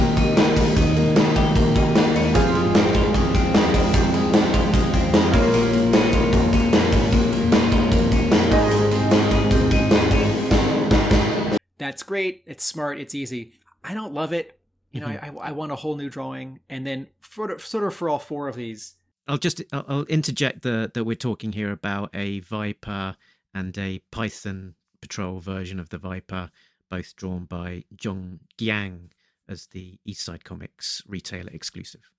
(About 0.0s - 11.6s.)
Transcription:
Already playing: picked electric bass A#1, clean electric guitar D#3 A#3 D#4 G4, synth keys D#4 G4 A#4 D#5
0.17 picked electric bass C2, clean electric guitar D#4, kick, ride
0.37 picked electric bass C#2, clean electric guitar A#3, snare, ride
0.57 picked electric bass C#2, clean electric guitar D#4, kick, open hi-hat, ride
0.77 picked electric bass D#2, clean electric guitar D#3, kick, hi-hat pedal, ride
0.96 clean electric guitar A#3, ride
1.06 picked electric bass C2
1.16 clean electric guitar C#4, snare, ride
1.26 clean electric guitar D#4
1.36 clean electric guitar G4, kick, ride
1.56 picked electric bass A#1, clean electric guitar A#3, kick, ride
1.76 clean electric guitar D#4, kick, ride
1.95 picked electric bass C#2, clean electric guitar A#3, snare, ride
2.16 picked electric bass D#2, clean electric guitar C#4, open hi-hat, ride
2.25 clean electric guitar D#4
2.34 picked electric bass F1, clean electric guitar F2, synth keys F4 G#4 C5 F5, kick, hi-hat pedal, ride
2.55 clean electric guitar G#3, ride
2.66 picked electric bass G#1
2.75 clean electric guitar C4, snare, ride
2.95 clean electric guitar F4, kick, ride
3.14 picked electric bass C2, clean electric guitar G#3, kick, ride
3.35 picked electric bass D#2, clean electric guitar C4, kick, ride
3.54 clean electric guitar G#3, snare, ride
3.74 clean electric guitar C4, kick, open hi-hat, ride
3.94 picked electric bass F2, clean electric guitar F2, kick, hi-hat pedal, ride
4.14 clean electric guitar G#3, ride
4.24 picked electric bass C#2
4.33 clean electric guitar C4, snare, ride
4.54 clean electric guitar F4, kick, ride
4.74 picked electric bass C2, clean electric guitar G#3, kick, ride
4.93 picked electric bass D#2, clean electric guitar C4, kick, ride
5.13 picked electric bass F2, clean electric guitar G#3, snare, ride
5.32 clean electric guitar A#2, synth keys F4 A#4 C#5 F5, kick, open hi-hat, ride
5.53 clean electric guitar A#2, hi-hat pedal, ride
5.73 clean electric guitar A#3, ride
5.83 picked electric bass A#1
5.93 clean electric guitar C#4, snare, ride
6.13 clean electric guitar F4, kick, ride
6.33 picked electric bass F2, clean electric guitar A#3, kick, ride
6.53 picked electric bass D#2, clean electric guitar C#4, kick, ride
6.73 picked electric bass F2, clean electric guitar A#3, snare, ride
6.92 picked electric bass G#1, clean electric guitar C#4, kick, open hi-hat, ride
7.12 picked electric bass A#1, clean electric guitar A#2, kick, hi-hat pedal, ride
7.32 clean electric guitar A#3, ride
7.43 picked electric bass F1
7.52 clean electric guitar C#4, snare, ride
7.72 clean electric guitar F4, kick, ride
7.92 picked electric bass F2, clean electric guitar A#3, kick, ride
8.12 picked electric bass D#2, clean electric guitar C#4, kick, ride
8.32 picked electric bass F2, clean electric guitar A#3, snare, ride
8.51 picked electric bass G#1, clean electric guitar G#2, synth keys D#4 G#4 C5 D#5, kick, open hi-hat, ride
8.71 clean electric guitar G#2, hi-hat pedal, ride
8.91 clean electric guitar C4, ride
9.01 picked electric bass C2
9.11 clean electric guitar D#4, snare, ride
9.31 clean electric guitar G#4, kick, ride
9.51 picked electric bass D#2, clean electric guitar C4, kick, ride
9.71 clean electric guitar D#4, kick, ride
9.91 picked electric bass D#2, clean electric guitar C4, snare, ride
10.11 picked electric bass G1, clean electric guitar C#4, kick, open hi-hat, ride
10.22 clean electric guitar D#4
10.51 picked electric bass G#1, kick, snare, crash
10.91 picked electric bass G#1, kick, snare
11.11 picked electric bass G#1, kick, snare, crash
11.52 snare

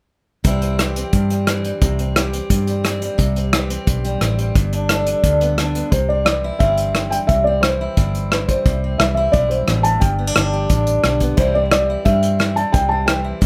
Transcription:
0.44 fingered electric bass C2, steel-string acoustic guitar C3 E3 G3 C4 E4, kick, closed hi-hat
0.62 steel-string acoustic guitar C4, closed hi-hat
0.79 steel-string acoustic guitar E3 G4, cross-stick, closed hi-hat
0.96 steel-string acoustic guitar C4, closed hi-hat
1.13 fingered electric bass G2, steel-string acoustic guitar G2, kick, closed hi-hat
1.30 steel-string acoustic guitar G3, closed hi-hat
1.47 steel-string acoustic guitar E3 C4, cross-stick, closed hi-hat
1.65 steel-string acoustic guitar G3, closed hi-hat
1.82 fingered electric bass C2, steel-string acoustic guitar C3, kick, closed hi-hat
1.99 steel-string acoustic guitar C4, closed hi-hat
2.16 steel-string acoustic guitar E3 G4, cross-stick, closed hi-hat
2.33 steel-string acoustic guitar C4, closed hi-hat
2.50 steel-string acoustic guitar G2, fingered electric bass G2, kick, closed hi-hat
2.67 steel-string acoustic guitar G3, closed hi-hat
2.84 steel-string acoustic guitar E3 C4, cross-stick, closed hi-hat
3.02 steel-string acoustic guitar G3, closed hi-hat
3.18 fingered electric bass C2, steel-string acoustic guitar C3, kick, closed hi-hat
3.36 steel-string acoustic guitar C4, closed hi-hat
3.53 steel-string acoustic guitar E3 G4, cross-stick, closed hi-hat
3.70 steel-string acoustic guitar C4, closed hi-hat
3.87 fingered electric bass B1, steel-string acoustic guitar G2, kick, closed hi-hat
4.05 steel-string acoustic guitar G3, closed hi-hat
4.21 fingered electric bass A1, steel-string acoustic guitar E3 C4, cross-stick, closed hi-hat
4.39 steel-string acoustic guitar G3, closed hi-hat
4.55 fingered electric bass G1, steel-string acoustic guitar G2, kick, closed hi-hat
4.73 steel-string acoustic guitar D4, closed hi-hat
4.89 steel-string acoustic guitar D3 A4, cross-stick, closed hi-hat
5.07 steel-string acoustic guitar D4, closed hi-hat
5.24 fingered electric bass D2, steel-string acoustic guitar G2, kick, closed hi-hat
5.41 steel-string acoustic guitar B3, closed hi-hat
5.58 steel-string acoustic guitar D3 D4, cross-stick, closed hi-hat
5.75 steel-string acoustic guitar B3, closed hi-hat
5.91 fingered electric bass C2, steel-string acoustic guitar C3, felt piano C5, kick, closed hi-hat
6.09 steel-string acoustic guitar C4, felt piano D5
6.25 steel-string acoustic guitar E3, felt piano D5, cross-stick, closed hi-hat
6.44 steel-string acoustic guitar E4
6.59 fingered electric bass G1, steel-string acoustic guitar G2 C4, felt piano E5, kick, closed hi-hat
6.78 closed hi-hat
6.95 steel-string acoustic guitar E3, cross-stick, closed hi-hat
7.10 steel-string acoustic guitar G3, felt piano G5, closed hi-hat
7.27 fingered electric bass C2, steel-string acoustic guitar C3, felt piano E5, kick, closed hi-hat
7.44 steel-string acoustic guitar C4, felt piano D5
7.61 steel-string acoustic guitar E3, felt piano C5, cross-stick, closed hi-hat
7.81 steel-string acoustic guitar E4
7.97 fingered electric bass G1, steel-string acoustic guitar G2 C4, kick, closed hi-hat
8.15 closed hi-hat
8.32 steel-string acoustic guitar E3, felt piano B4, cross-stick, closed hi-hat
8.48 steel-string acoustic guitar G3, felt piano C5, kick, closed hi-hat
8.66 fingered electric bass C2, steel-string acoustic guitar C3, kick, closed hi-hat
8.84 steel-string acoustic guitar C4
8.98 fingered electric bass C2, steel-string acoustic guitar E3, felt piano E5, cross-stick, closed hi-hat
9.14 steel-string acoustic guitar E4, felt piano E5
9.32 fingered electric bass B1, steel-string acoustic guitar G2 C4, felt piano D5, kick, closed hi-hat
9.49 felt piano C5, closed hi-hat
9.67 fingered electric bass A1, steel-string acoustic guitar B2, cross-stick, closed hi-hat
9.83 steel-string acoustic guitar A2, felt piano A5, closed hi-hat
10.00 fingered electric bass G1, steel-string acoustic guitar G2, felt piano G5, kick, closed hi-hat
10.19 steel-string acoustic guitar B3
10.27 steel-string acoustic guitar D4
10.36 fingered electric bass G1, steel-string acoustic guitar D3, cross-stick, closed hi-hat
10.53 steel-string acoustic guitar G4
10.70 fingered electric bass A1, steel-string acoustic guitar G2 D4, kick, closed hi-hat
10.87 closed hi-hat
11.04 fingered electric bass B1, steel-string acoustic guitar D3, cross-stick, closed hi-hat
11.20 steel-string acoustic guitar B3, kick, closed hi-hat
11.37 fingered electric bass C2, steel-string acoustic guitar C3 E3 G3 C4 E4, felt piano C5, kick, closed hi-hat
11.54 steel-string acoustic guitar C4, felt piano D5
11.71 steel-string acoustic guitar E3, felt piano D5, cross-stick, closed hi-hat
11.90 steel-string acoustic guitar E4
12.05 steel-string acoustic guitar G2 C4, fingered electric bass G2, felt piano E5, kick, closed hi-hat
12.23 closed hi-hat
12.39 steel-string acoustic guitar E3, cross-stick, closed hi-hat
12.56 steel-string acoustic guitar G3, felt piano A5, closed hi-hat
12.72 fingered electric bass C2, steel-string acoustic guitar C3, felt piano G5, kick, closed hi-hat
12.89 steel-string acoustic guitar C4, felt piano A5
13.06 steel-string acoustic guitar E3, felt piano G5, cross-stick, closed hi-hat
13.24 steel-string acoustic guitar E4
13.41 steel-string acoustic guitar G2 C4, fingered electric bass G2, kick, closed hi-hat

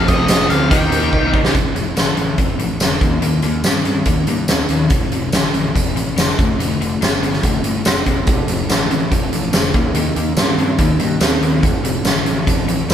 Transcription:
Already playing: overdriven electric guitar F2 C3 F3 A3 C4, string machine A3 C4 F4 A4
0.08 picked electric bass F1, honky-tonk piano F4 A4 C5, lead electric guitar D#5, kick, closed hi-hat, cowbell
0.28 picked electric bass F1, honky-tonk piano F4 A4 D#5, snare, closed hi-hat, tambourine, cowbell
0.49 picked electric bass D2, overdriven electric guitar F2 C3 F3 A3 C4, honky-tonk piano F4 A4 C5, lead electric guitar F5, closed hi-hat
0.70 picked electric bass D#2, overdriven electric guitar D#3 G3 A#3 D#4, string machine A#3 D#4 G4 A#4, honky-tonk piano G4 A#4 D#5, lead electric guitar G5, kick, closed hi-hat, cowbell
0.91 picked electric bass D#2, honky-tonk piano G4 A#4 C5, closed hi-hat, cowbell
1.11 picked electric bass C2, honky-tonk piano G4 A#4 D#5, kick, cowbell
1.32 overdriven electric guitar D#3 G3 A#3 D#4, honky-tonk piano G4 A#4 D#5, kick
1.45 snare
1.54 picked electric bass F1, overdriven electric guitar F2 C3, kick, closed hi-hat
1.75 picked electric bass F1, overdriven electric guitar F2 C3, closed hi-hat
1.96 picked electric bass A1, overdriven electric guitar F2 D3, snare, closed hi-hat, tambourine
2.17 picked electric bass A1, overdriven electric guitar F2 D3, closed hi-hat
2.38 picked electric bass F1, overdriven electric guitar F2 C3, kick, closed hi-hat
2.59 picked electric bass A1, overdriven electric guitar F2 C3, closed hi-hat
2.79 picked electric bass F1, overdriven electric guitar F2 D3, snare, closed hi-hat, tambourine
3.01 picked electric bass D#2, overdriven electric guitar D#3 A#3, kick, closed hi-hat
3.22 picked electric bass D#2, overdriven electric guitar D#3 A#3, closed hi-hat
3.42 picked electric bass D#2, overdriven electric guitar D#3 A#3, closed hi-hat
3.63 picked electric bass G2, overdriven electric guitar D#3 C4, snare, closed hi-hat, tambourine
3.84 picked electric bass G2, overdriven electric guitar D#3 C4, closed hi-hat
4.05 picked electric bass D#2, overdriven electric guitar D#3 A#3, kick, closed hi-hat
4.27 picked electric bass G2, overdriven electric guitar D#3 A#3, closed hi-hat
4.48 picked electric bass D#2, overdriven electric guitar D#3 C4, snare, closed hi-hat, tambourine
4.69 picked electric bass D#2, overdriven electric guitar D#3 C4, closed hi-hat
4.90 picked electric bass F1, overdriven electric guitar F2 C3, kick, closed hi-hat
5.12 picked electric bass F1, overdriven electric guitar F2 C3, closed hi-hat
5.32 picked electric bass A1, overdriven electric guitar F2 D3, snare, closed hi-hat, tambourine
5.53 picked electric bass A1, overdriven electric guitar F2 D3, closed hi-hat
5.75 picked electric bass F1, overdriven electric guitar F2 C3, kick, closed hi-hat
5.95 picked electric bass A1, overdriven electric guitar F2 C3, closed hi-hat
6.16 picked electric bass F1, overdriven electric guitar F2 D3, snare, closed hi-hat, tambourine
6.38 picked electric bass F1, overdriven electric guitar D3 A3, kick, closed hi-hat
6.58 picked electric bass F1, overdriven electric guitar D3 A3, closed hi-hat
6.79 picked electric bass F1, overdriven electric guitar D3 A3, closed hi-hat
7.01 picked electric bass G1, overdriven electric guitar D3 B3, snare, closed hi-hat, tambourine
7.21 picked electric bass G1, overdriven electric guitar D3 B3, closed hi-hat
7.33 snare
7.43 picked electric bass F1, overdriven electric guitar D3 A3, kick, closed hi-hat
7.64 picked electric bass G1, overdriven electric guitar D3 A3, closed hi-hat
7.85 picked electric bass F1, overdriven electric guitar D3 B3, snare, closed hi-hat, tambourine
8.06 picked electric bass F1, overdriven electric guitar D3 B3, kick, closed hi-hat
8.26 picked electric bass F1, overdriven electric guitar F2 C3, string machine A3 C4 F4 A4, kick, closed hi-hat
8.48 picked electric bass F1, overdriven electric guitar F2 C3, closed hi-hat
8.69 picked electric bass A1, overdriven electric guitar F2 D3, snare, closed hi-hat, tambourine
8.90 picked electric bass A1, overdriven electric guitar F2 D3, closed hi-hat
9.11 picked electric bass F1, overdriven electric guitar F2 C3, kick, closed hi-hat
9.33 picked electric bass A1, overdriven electric guitar F2 C3, closed hi-hat
9.53 picked electric bass F1, overdriven electric guitar F2 D3, snare, closed hi-hat, tambourine
9.73 picked electric bass D#2, overdriven electric guitar D#3 A#3, string machine B3 E4 G#4 B4, kick, closed hi-hat
9.88 string machine A#3 D#4 G4 A#4
9.94 picked electric bass D#2, overdriven electric guitar D#3 A#3, closed hi-hat
10.16 picked electric bass D#2, overdriven electric guitar D#3 A#3, closed hi-hat
10.37 picked electric bass G2, overdriven electric guitar D#3 C4, snare, closed hi-hat, tambourine
10.58 picked electric bass G2, overdriven electric guitar D#3 C4, closed hi-hat
10.78 picked electric bass D#2, overdriven electric guitar D#3 A#3, kick, closed hi-hat
10.99 picked electric bass G2, overdriven electric guitar D#3 A#3, closed hi-hat
11.21 picked electric bass D#2, overdriven electric guitar D#3 C4, snare, closed hi-hat, tambourine
11.41 picked electric bass D#2, overdriven electric guitar D#3 C4, closed hi-hat
11.63 picked electric bass F1, overdriven electric guitar F2 C3, string machine A3 C4 F4 A4, kick, closed hi-hat
11.82 picked electric bass F1, overdriven electric guitar F2 C3, closed hi-hat
12.04 picked electric bass A1, overdriven electric guitar F2 D3, snare, closed hi-hat, tambourine
12.24 picked electric bass A1, overdriven electric guitar F2 D3, closed hi-hat
12.47 picked electric bass F1, overdriven electric guitar F2 C3, kick, closed hi-hat
12.65 picked electric bass A1, overdriven electric guitar F2 C3, closed hi-hat
12.88 picked electric bass F1, overdriven electric guitar F2 D3, closed hi-hat, tambourine

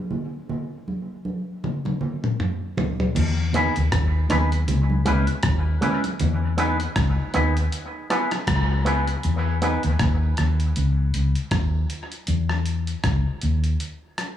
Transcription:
0.11 low conga
0.49 low conga
0.88 high conga
1.25 high conga
1.64 high tom, low conga
1.85 high tom, high conga
2.01 low conga
2.24 mid tom
2.40 mid tom, high conga
2.77 floor tom, high conga, low conga
3.00 floor tom, high conga
3.15 fingered electric bass E2, closed hi-hat, crash, low conga
3.53 clean electric guitar B3 D#4 G#4 B4, closed hi-hat, low conga
3.76 fingered electric bass D#2, closed hi-hat
3.92 fingered electric bass D#2, kick, cross-stick, closed hi-hat
4.29 fingered electric bass D#2, clean electric guitar B3 D#4 G#4 B4, cross-stick, closed hi-hat, high conga
4.52 closed hi-hat
4.68 fingered electric bass C#2, closed hi-hat, low conga
4.90 high conga
5.05 fingered electric bass C#2, clean electric guitar G#3 C#4 E4 B4, closed hi-hat, low conga
5.27 closed hi-hat
5.43 fingered electric bass D#2, kick, cross-stick, closed hi-hat
5.81 clean electric guitar G#3 C#4 E4 B4, closed hi-hat, low conga
6.04 closed hi-hat, high conga
6.19 fingered electric bass E2, closed hi-hat, low conga
6.57 clean electric guitar B3 D#4 G#4 B4, closed hi-hat
6.80 closed hi-hat
6.96 fingered electric bass C#2, kick, cross-stick, closed hi-hat
7.34 fingered electric bass D#2, clean electric guitar B3 D#4 G#4 B4, closed hi-hat
7.57 closed hi-hat
7.72 closed hi-hat
8.10 clean electric guitar B3 E4 G#4 B4, cross-stick, closed hi-hat
8.31 cross-stick, closed hi-hat
8.47 fingered electric bass C#2, kick, cross-stick, closed hi-hat
8.85 clean electric guitar B3 E4 G#4 B4, closed hi-hat
9.08 closed hi-hat
9.23 fingered electric bass E2, closed hi-hat
9.62 clean electric guitar B3 D#4 G#4 B4, closed hi-hat
9.83 fingered electric bass D#2, closed hi-hat
9.99 fingered electric bass D#2, kick, cross-stick, closed hi-hat
10.37 fingered electric bass D#2, cross-stick, closed hi-hat
10.60 closed hi-hat
10.76 fingered electric bass C#2, closed hi-hat
11.14 fingered electric bass C#2, closed hi-hat
11.35 closed hi-hat
11.51 fingered electric bass D#2, kick, cross-stick, closed hi-hat
11.90 closed hi-hat
12.12 closed hi-hat
12.27 fingered electric bass E2, closed hi-hat
12.49 cross-stick
12.66 closed hi-hat
12.87 closed hi-hat
13.04 fingered electric bass C#2, kick, cross-stick, closed hi-hat
13.42 fingered electric bass D#2, closed hi-hat
13.64 closed hi-hat
13.80 closed hi-hat
14.18 cross-stick, closed hi-hat

